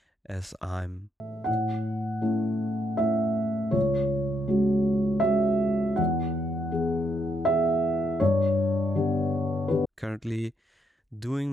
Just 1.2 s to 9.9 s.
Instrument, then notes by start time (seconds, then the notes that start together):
felt piano
Already playing: A2 E3 A3 C#4 E5
1.44 A2 F#5
2.21 A3 C#4 E4
2.97 A3 C#4 E4 E5
3.71 C#2 C#5
4.48 G#3 C#4 F#4
5.20 G#3 C#4 F#4 E5
5.96 E2 F#5
6.71 E3 B3 G#4
7.45 E3 B3 G#4 E5
8.20 G2 C#5
8.95 D3 B3 G4
9.68 D3 B3 G4 B4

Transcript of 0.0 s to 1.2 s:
as I'm